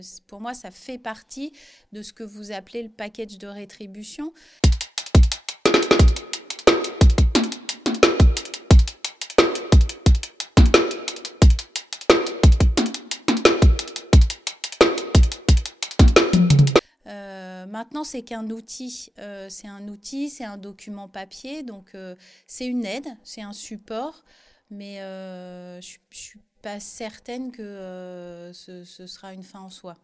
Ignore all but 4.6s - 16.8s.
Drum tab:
HH |xxx-xxxxx-x-xxx-|xxx-x-xxx-x-xxx-|xxx-x-xxx-x-xxx-|xxx-x-xxx-x-xxx-|
SD |------------oo-o|--------o-------|o-----o-o-------|--------o-------|
T1 |----------------|----------------|----------------|----------------|
T2 |----------------|----------------|----------------|----------------|
BD |o-----o---------|o-----------o-o-|----------o-----|o-----------o---|

HH |xxx-x-xxx-x-xxx-|xxx-x-xxx-x-xxx-|xxx-x-xxx-x-xxx-|xxx-x-xxx-x-xxx-|
SD |------o-o-------|--------o-------|o-----o-o-------|--------o-------|
T1 |----------------|----------------|----------------|----------------|
T2 |----------------|----------------|----------------|----------------|
BD |o-----o---------|o-----------o-o-|----------o-----|o-----------o---|

HH |xxx-xxxxx-x-xxx-|
SD |------o-o------o|
T1 |----------o-----|
T2 |------------oo--|
BD |o-----o---------|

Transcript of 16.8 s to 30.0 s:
Euh, maintenant, c'est qu'un outil. Euh, c'est un outil, c'est un document papier, donc euh, c'est une aide, c'est un support, mais je ne suis pas certaine que ce, sera une fin en soi.